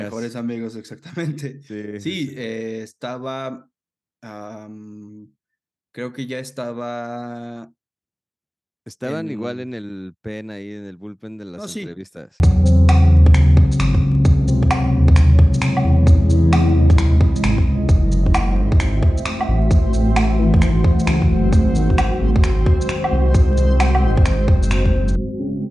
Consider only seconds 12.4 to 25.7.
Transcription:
Already playing: detuned saw bass E2, synth keys C#3
12.43 synth keys F#3, kick, shaker
12.63 synth keys C4, shaker
12.89 finger snap, low woodblock, shaker
13.12 detuned saw bass D#2
13.26 kick
13.34 synth keys C#3, finger snap, shaker
13.57 kick
13.72 shaker
13.80 detuned saw bass G#1, finger snap, shaker
13.95 kick
14.03 detuned saw bass C#2
14.25 detuned saw bass C#2, ambient pad G#3 E4 C#5, kick, shaker
14.48 synth keys C3, shaker
14.63 kick
14.71 finger snap, low woodblock, shaker
14.94 detuned saw bass D#2
15.08 kick
15.16 finger snap, shaker
15.39 kick
15.54 shaker
15.62 finger snap, shaker
15.77 low woodblock
15.84 detuned saw bass E2
16.06 ambient pad D#5, kick, shaker
16.30 shaker
16.53 finger snap, low woodblock, shaker
16.75 detuned saw bass D#2, synth keys C3
16.90 kick, shaker
16.98 finger snap, shaker
17.21 kick
17.36 shaker
17.44 detuned saw bass G#1, finger snap, shaker
17.58 kick
17.66 detuned saw bass C#2
17.88 detuned saw bass F#1, ambient pad A3 F#4 E5, synth texture C4 C5, kick, shaker
18.12 shaker
18.26 kick
18.35 finger snap, low woodblock, shaker
18.57 detuned saw bass G#1
18.72 kick
18.80 finger snap, shaker
19.03 kick
19.18 shaker
19.25 finger snap, shaker
19.41 low woodblock
19.48 detuned saw bass A1
19.71 ambient pad F#5, kick, shaker
19.94 shaker
20.16 finger snap, low woodblock, shaker
20.39 detuned saw bass G#1, synth keys E3
20.54 kick
20.62 finger snap, shaker
20.84 kick
20.99 shaker
21.07 detuned saw bass C#2, finger snap, shaker
21.22 kick
21.30 detuned saw bass F#1
21.52 detuned saw bass G#1, ambient pad G#3 C5, kick, shaker
21.75 synth keys D#3, shaker
21.90 kick
21.98 finger snap, low woodblock, shaker
22.21 detuned saw bass G#1
22.36 kick
22.44 finger snap, shaker
22.66 kick
22.81 shaker
22.89 finger snap, shaker
23.04 low woodblock
23.12 detuned saw bass C2
23.34 kick, shaker
23.57 shaker
23.80 finger snap, low woodblock, shaker
23.95 low woodblock
24.03 detuned saw bass G#1
24.17 kick
24.26 finger snap, shaker
24.48 detuned saw bass F#1, kick
24.63 shaker
24.71 finger snap, shaker
24.86 kick
25.08 shaker
25.16 ambient pad G#3 E4 C#5, synth texture G#3 G#4
25.39 synth keys C#3

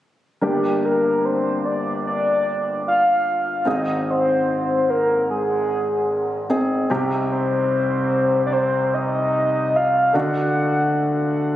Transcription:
0.41 grand piano G1 G2 A#3 D4 G4, soft synth lead G4
0.85 soft synth lead A#4
1.25 soft synth lead C5
1.65 soft synth lead D5
2.07 soft synth lead D5
2.88 soft synth lead F5
3.65 grand piano G#1 G#2 C4 D#4 G#4, soft synth lead D#5
4.11 soft synth lead C5
4.90 soft synth lead A#4
5.30 soft synth lead G#4
6.50 grand piano C4 D#4 G#4
6.90 grand piano C2 C3 C4 D#4 G4
7.32 soft synth lead C5
8.46 soft synth lead D5
8.53 soft synth lead C5
8.94 soft synth lead D#5
9.76 soft synth lead F5
10.13 grand piano D2 D3 A3 D4 F#4, soft synth lead F#5

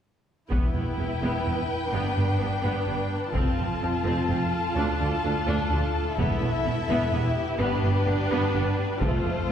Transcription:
0.50 double bass section E1, cello section E2, viola section B3 E4, violin section B4 G5, taiko
0.74 double bass section E1, cello section E2, viola section B3
0.98 double bass section E1, cello section E2, viola section B3
1.21 double bass section E1, cello section E2, viola section B3
1.45 double bass section E1, cello section E2, viola section B3
1.92 double bass section G1, cello section G2, viola section B3 D4
2.16 double bass section G1, cello section G2, viola section B3
2.39 double bass section G1, cello section G2, viola section B3
2.63 double bass section G1, cello section G2, viola section B3
2.87 double bass section G1, cello section G2, viola section B3
3.34 double bass section F1, cello section F2, viola section C4 F4, violin section A4 A5, taiko
3.58 double bass section F1, cello section F2, viola section C4
3.82 double bass section F1, cello section F2, viola section C4
4.04 double bass section F1, cello section F2, viola section C4
4.28 double bass section F1, cello section F2, viola section C4
4.75 double bass section D2, cello section D2, viola section D4
5.00 double bass section D2, cello section D2, viola section D4
5.23 double bass section D2, cello section D2, viola section D4
5.46 double bass section D2, cello section D2, viola section D4
5.70 double bass section D2, cello section D2, viola section D4
6.18 double bass section E1, cello section E2, viola section B3 E4, violin section E5, taiko
6.41 double bass section E1, cello section E2, viola section B3
6.65 double bass section E1, cello section E2, viola section B3
6.88 double bass section E1, cello section E2, viola section B3
7.12 double bass section E1, cello section E2, viola section B3, violin section G4
7.59 double bass section G1, cello section G2, viola section B3 D4, violin section B4
7.83 double bass section G1, cello section G2, viola section B3
8.06 double bass section G1, cello section G2, viola section B3
8.30 double bass section G1, cello section G2, viola section B3
8.54 double bass section G1, cello section G2, viola section B3
9.01 double bass section F1, cello section F2, viola section A3 F4, violin section A4 C5, taiko
9.25 double bass section F1, cello section F2, viola section A3
9.48 viola section A3

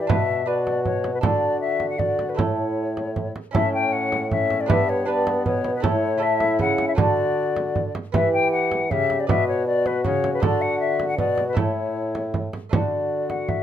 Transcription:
Already playing: trombone G4
0.01 flute D5
0.07 bassoon B2, lute B2 D4 B4, trombone F#4, flute E5, frame drum
0.46 lute D4 B4, trombone F#4, flute D5
0.67 frame drum
0.85 flute C#5, frame drum
1.04 frame drum
1.14 flute B4
1.21 bassoon D3, lute D3 D4 A4, trombone F#4, flute D5, frame drum
1.61 flute E5
1.80 frame drum
1.90 flute F#5
1.99 trombone F#4, flute D5, frame drum
2.19 frame drum
2.29 flute B4
2.35 bassoon A2, lute A2 A3 E4 A4
2.39 trombone E4, flute C#5, frame drum
2.97 frame drum
3.16 frame drum
3.36 frame drum
3.51 bassoon A2, lute A2 C#4 E4 A4, trombone C#4, flute E5, frame drum
3.74 flute G5
3.93 flute F#5
4.12 frame drum
4.31 trombone C#4, flute E5, frame drum
4.50 frame drum
4.61 flute D5
4.66 bassoon G2, lute G2 D4 G4 B4, trombone B3, flute E5, frame drum
4.89 flute C#5
5.06 trombone B3, lute D4 G4 B4, flute D5
5.27 frame drum
5.46 bassoon B2, lute B2, flute C#5, frame drum
5.64 frame drum
5.76 flute B4
5.80 bassoon A2, lute A2 A3 E4 A4, trombone E4, frame drum
5.85 flute C#5
6.18 lute A3 E4 A4, trombone E4
6.23 flute E5
6.40 frame drum
6.59 lute C#3, bassoon C#3, flute F#5, frame drum
6.78 frame drum
6.88 flute E5
6.95 bassoon D3, lute D3 A3 D4 F#4, trombone F#4, flute D5, frame drum
7.56 frame drum
7.76 frame drum
7.95 frame drum
8.12 bassoon E3, lute E3 B3 B4, trombone G4, flute E5, frame drum
8.33 flute G5
8.52 flute F#5
8.72 frame drum
8.91 bassoon C#3, lute C#3, trombone G4, flute E5, frame drum
9.10 frame drum
9.20 flute D5
9.27 bassoon B2, lute B2 B4 D5, trombone F#4, flute E5, frame drum
9.48 flute C#5
9.67 trombone F#4, flute D5
9.86 flute B4, frame drum
10.05 bassoon C#3, lute C#3, flute C#5, frame drum
10.24 frame drum
10.34 flute B4
10.40 bassoon D3, lute D3 D4 A4, trombone F#4, flute D5, frame drum
10.62 flute F#5
10.80 flute E5
11.00 frame drum
11.08 flute F#5
11.18 bassoon B2, lute B2, trombone F#4, flute D5, frame drum
11.38 frame drum
11.49 flute B4
11.53 bassoon A2, lute A3 E4 A4, frame drum
11.57 lute A2, trombone E4, flute C#5
12.15 frame drum
12.34 frame drum
12.53 frame drum
12.69 lute D3 A3 D4 F#4, bassoon D3, trombone F#4, flute D5, frame drum
13.30 flute F#5, frame drum
13.49 flute E5, frame drum

